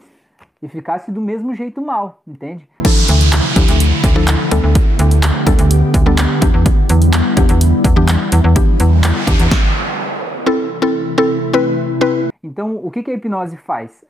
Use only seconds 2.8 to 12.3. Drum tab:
CC |x---------------|----------------|----------------|----------------|
HH |x-xxx-xxx-x-x-x-|x-xxx-xxx-x-x-x-|x-xxx-xxx-x-x-x-|x-x-x-xx--------|
CP |----x-------x---|----x-------x---|----x-------x---|----x-----------|
SD |----------------|----------------|----------------|--------o-------|
BD |o-----o---o-----|o-----o---o---o-|o-----o---o-----|o-----o-o-------|

CC |----------------|
HH |----------------|
CP |----------------|
SD |----------------|
BD |----------------|